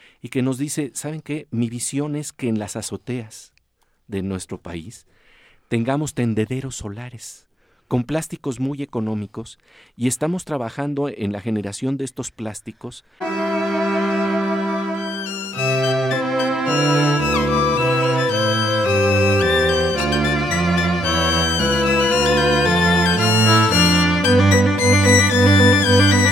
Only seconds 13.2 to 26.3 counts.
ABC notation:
X:1
M:4/4
L:1/16
Q:1/4=110
K:C
V:1 name="Violin"
e' c' e' c' e' c' e' c' d' b d' b g'2 f'2 | e'2 g'2 a'2 g'2 f'4 e' c' d'2 | e'2 f' a' g'4 e'4 a'2 g'2 | f' g' a'2 b'2 a'2 g'4 ^f'2 e' f' |
f' a' g'2 a'3 g' f'4 f'2 z2 | g'2 b'2 c''2 b'2 a'4 g'2 b'2 |]
V:2 name="Violin"
e12 z4 | e4 c4 B2 A2 B4- | B4 c2 c6 c4 | d8 ^c2 c2 B4- |
B4 A4 A4 d4 | B d B d B d B d B d B d B d B d |]
V:3 name="Viola"
G,12- G,2 z2 | G4 E12 | E4 E4 G2 G6 | F8 E4 E4 |
F8 F2 E2 D4 | B, D B, D B, D B, D B, D B, D B, D B, D |]
V:4 name="Cello" clef=bass
E12 z4 | C,4 C4 D,4 D,,4 | C,4 A,,4 G,,4 E,,4 | D,,4 F,,4 E,,4 ^C,,4 |
D,,4 F,,4 A,,4 F,,4 | G,,4 G,,4 G,,4 G,,4 |]